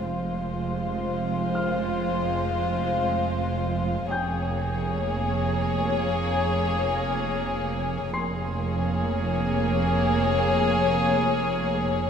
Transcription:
Already playing: G#4 G#5
0.04 F1 F2 G#3 F4 C5
1.55 F6
4.09 F1 F2 A#3 G#4 C#5 G5 G6
8.12 F1 F2 A#3 G#4 C#5 C6 C7

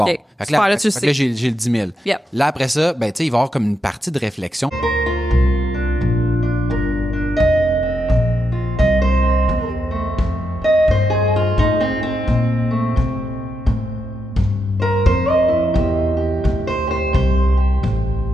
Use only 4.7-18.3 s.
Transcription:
Already playing: D2 A#2 F4 C5
4.83 A#4
5.06 F4
5.30 C2 A#2
5.74 D4
6.01 A#1 A#2
6.43 D4
6.70 G1 A#2 A#4
7.13 D4
7.37 F1 F2 D#5, kick
7.83 C4
8.08 A#1 F2, kick
8.52 F4
8.78 C2 F2 D#5, kick
9.02 C5
9.22 C4
9.48 E2 F2, kick
9.91 A3
10.18 F2, kick
10.61 C4 D#5, muted upright bass stroke
10.88 F2 G2 C5, kick
11.10 G#4
11.36 F4
11.57 F2 A2 D#4, kick
11.81 C4
12.03 C4
12.27 F2 A#2, kick
12.71 A3
12.96 C3, kick
13.66 A2 C3, kick
14.36 G2 C3, kick
14.80 A#4 C5
15.06 F2 C3 C5, kick
15.29 D#5
15.48 E4
15.74 E2 C3 G4, kick
16.17 G4
16.44 D2 C3, kick
16.67 C5
16.87 G4 C5
17.13 C2 C3 C5, kick
17.57 G4
17.83 A1 C3, kick

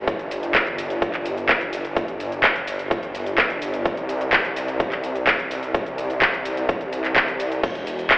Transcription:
0.08 G1, kick, closed hi-hat, shaker
0.19 closed hi-hat, shaker
0.31 open hi-hat, shaker
0.43 closed hi-hat, shaker
0.55 kick, clap, closed hi-hat, shaker
0.67 closed hi-hat, shaker
0.78 open hi-hat, shaker
0.90 closed hi-hat, shaker
1.02 kick, closed hi-hat, shaker
1.14 clap, closed hi-hat, shaker
1.26 open hi-hat, shaker
1.37 closed hi-hat, shaker
1.49 kick, clap, closed hi-hat, shaker
1.61 closed hi-hat, shaker
1.73 open hi-hat, shaker
1.85 closed hi-hat, shaker
1.97 kick, closed hi-hat, shaker
2.08 closed hi-hat, shaker
2.20 open hi-hat, shaker
2.32 closed hi-hat, shaker
2.44 kick, clap, closed hi-hat, shaker
2.56 closed hi-hat, shaker
2.67 open hi-hat, shaker
2.79 closed hi-hat, shaker
2.91 kick, closed hi-hat, shaker
3.03 closed hi-hat, shaker
3.15 open hi-hat, shaker
3.26 closed hi-hat, shaker
3.38 kick, clap, closed hi-hat, shaker
3.50 closed hi-hat, shaker
3.62 open hi-hat, shaker
3.74 closed hi-hat, shaker
3.85 C2, kick, closed hi-hat, shaker
3.97 closed hi-hat, shaker
4.09 open hi-hat, shaker
4.21 closed hi-hat, shaker
4.33 kick, clap, closed hi-hat, shaker
4.45 closed hi-hat, shaker
4.56 open hi-hat, shaker
4.68 closed hi-hat, shaker
4.80 kick, closed hi-hat, shaker
4.92 clap, closed hi-hat, shaker
5.04 open hi-hat, shaker
5.16 closed hi-hat, shaker
5.27 kick, clap, closed hi-hat, shaker
5.39 closed hi-hat, shaker
5.51 open hi-hat, shaker
5.63 closed hi-hat, shaker
5.75 kick, closed hi-hat, shaker
5.86 closed hi-hat, shaker
5.98 open hi-hat, shaker
6.10 closed hi-hat, shaker
6.22 kick, clap, closed hi-hat, shaker
6.34 closed hi-hat, shaker
6.45 open hi-hat, shaker
6.57 closed hi-hat, shaker
6.69 kick, closed hi-hat, shaker
6.81 closed hi-hat, shaker
6.93 open hi-hat, shaker
7.04 clap, closed hi-hat, shaker
7.16 kick, clap, closed hi-hat, shaker
7.28 closed hi-hat, shaker
7.40 open hi-hat, shaker
7.52 closed hi-hat, shaker
7.63 E1, kick, closed hi-hat, crash, ride, shaker
7.75 closed hi-hat, shaker
7.87 open hi-hat, shaker
7.99 closed hi-hat, shaker
8.11 kick, clap, closed hi-hat, ride, shaker

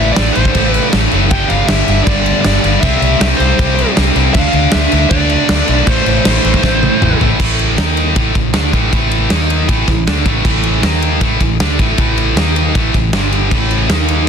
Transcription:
Already playing: A2 E3 A3 E5
0.00 A1
0.13 D5, snare, crash
0.17 A1 A2 E3 A3
0.32 C5, crash
0.36 A1 A2 E3 A3
0.45 kick
0.55 A1 A2 E3 A3, kick, crash
0.72 B4, crash
0.93 A1 A2 E3 A3, snare, crash
1.11 F#1 A2 E3 A3, crash
1.31 G1 G2 D3 G3 G5, kick, crash
1.49 G1 F5, crash
1.67 G1 G2 D3 G3 E5, snare, crash
1.88 G1 G2 D3 G3, crash
2.04 G1 G2 D3 G3 D5, kick, crash
2.26 crash
2.41 G1 G2 D5, snare, crash
2.45 D3 G3
2.64 G1 G2 D3 G3, crash
2.81 C2 C3 G3 C4 E5, kick, crash
3.01 C2, crash
3.19 C2 C3 G3 C4 E5, snare, crash
3.37 C2 C3 G3 C4 C5, crash
3.59 C2 C3 G3 C4, kick, crash
3.78 crash
3.97 C2 C3 G3 C4, snare, crash
4.15 C2 C3 G3 C4, crash
4.34 D2 D3 A3 D4 F5, kick, crash
4.53 D2, crash
4.72 D2 D3 A3 D4 E5, snare, crash
4.92 D2 D3 A3 D4, crash
5.10 D2 D3 A3 D4 D5, kick, crash
5.30 crash
5.49 D2 D3 A3 D4, snare, crash
5.68 B1 D3 A3 D4, crash
5.87 A1 A2 E3 A3 C5, kick, crash
6.06 A1, crash
6.25 A1 A2 E3 A3, snare, crash
6.44 A1 A2 E3 A3, crash
6.54 kick
6.63 A1 A2 E3 A3, kick, snare
6.83 high tom
7.01 A1 A2 E3 A3, mid tom
7.20 A1 A2 E3 A3, floor tom
7.40 A1 A2 E3 A3, kick, crash
7.59 ride
7.77 D#2 D#3 A#3 D#4, snare, ride
7.97 ride
8.16 A1 A2 E3 A3, kick, ride
8.35 A1 A2 E3, kick, ride
8.54 D2 D3 A3 D4, snare, ride
8.73 A1 A2 E3 A3, kick, ride
8.93 A1 A2 E3 A3, kick, ride
9.11 ride
9.30 D#2 D#3 A#3 D#4, snare, ride
9.41 snare
9.50 ride
9.69 A1 A2 E3 A3, kick, ride
9.88 A1 A2 E3, kick, snare, ride
10.06 D2 D3 A3 D4, snare, ride
10.25 A1 A2 E3 A3, kick, ride
10.45 A1 A2 E3 A3, kick, crash
10.63 ride
10.82 D#2 D#3 A#3 D#4, snare, ride
10.93 snare
11.02 ride
11.21 A1 A2 E3 A3, kick, ride
11.40 A1 A2 E3, kick, ride
11.59 D2 D3 A3 D4, snare, ride
11.79 A1 A2 E3 A3, kick, ride
11.98 A1 A2 E3 A3, kick, ride
12.18 ride
12.36 D#2 D#3 A#3 D#4, snare, ride
12.56 ride
12.75 A1 A2 E3 A3, kick, ride
12.94 A1 A2 E3, kick, ride
13.13 G1 G2 D3 G3, snare, ride
13.32 ride
13.51 A1 A2 E3 A3, kick, crash
13.71 ride
13.89 D#2 D#3 A#3 D#4, snare, ride
14.08 ride

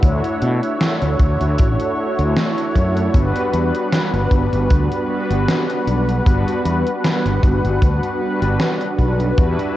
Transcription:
Already playing: E5 F#5
0.01 D2 A3 D4 E4 F#4 C#5, kick, closed hi-hat
0.24 closed hi-hat
0.42 B2, closed hi-hat
0.63 closed hi-hat
0.81 snare, closed hi-hat
1.02 D2, closed hi-hat
1.19 D2, kick, closed hi-hat
1.41 D2, closed hi-hat
1.58 A1, kick, closed hi-hat
1.80 closed hi-hat
2.19 D2, closed hi-hat
2.36 snare, closed hi-hat
2.58 closed hi-hat
2.75 F#2, kick, closed hi-hat
2.97 closed hi-hat
3.13 G1 G3 B3 D4 F#4 B4 F#5, kick, closed hi-hat
3.36 closed hi-hat
3.54 E2, closed hi-hat
3.75 closed hi-hat
3.93 snare, closed hi-hat
4.14 G1, closed hi-hat
4.31 G1, kick, closed hi-hat
4.53 G1, closed hi-hat
4.70 D2, kick, closed hi-hat
4.92 closed hi-hat
5.08 G3 B3 D4 F#4 B4
5.30 G1, closed hi-hat
5.48 snare, closed hi-hat
5.70 closed hi-hat
5.87 B1, closed hi-hat
6.09 closed hi-hat
6.24 G1 G3 B3 D4 F#4 B4, kick, closed hi-hat
6.48 closed hi-hat
6.65 E2, closed hi-hat
6.87 closed hi-hat
7.04 snare, closed hi-hat
7.25 G1, closed hi-hat
7.43 G1, kick, closed hi-hat
7.64 G1, closed hi-hat
7.82 D2, kick, closed hi-hat
8.03 closed hi-hat
8.20 G3 B3 D4 F#4 B4
8.42 G1, closed hi-hat
8.60 snare, closed hi-hat
8.81 closed hi-hat
8.99 B1, kick, closed hi-hat
9.20 closed hi-hat
9.36 E2 G3 D4 E4 F#4 B4 F#5 E6, kick, closed hi-hat
9.59 closed hi-hat

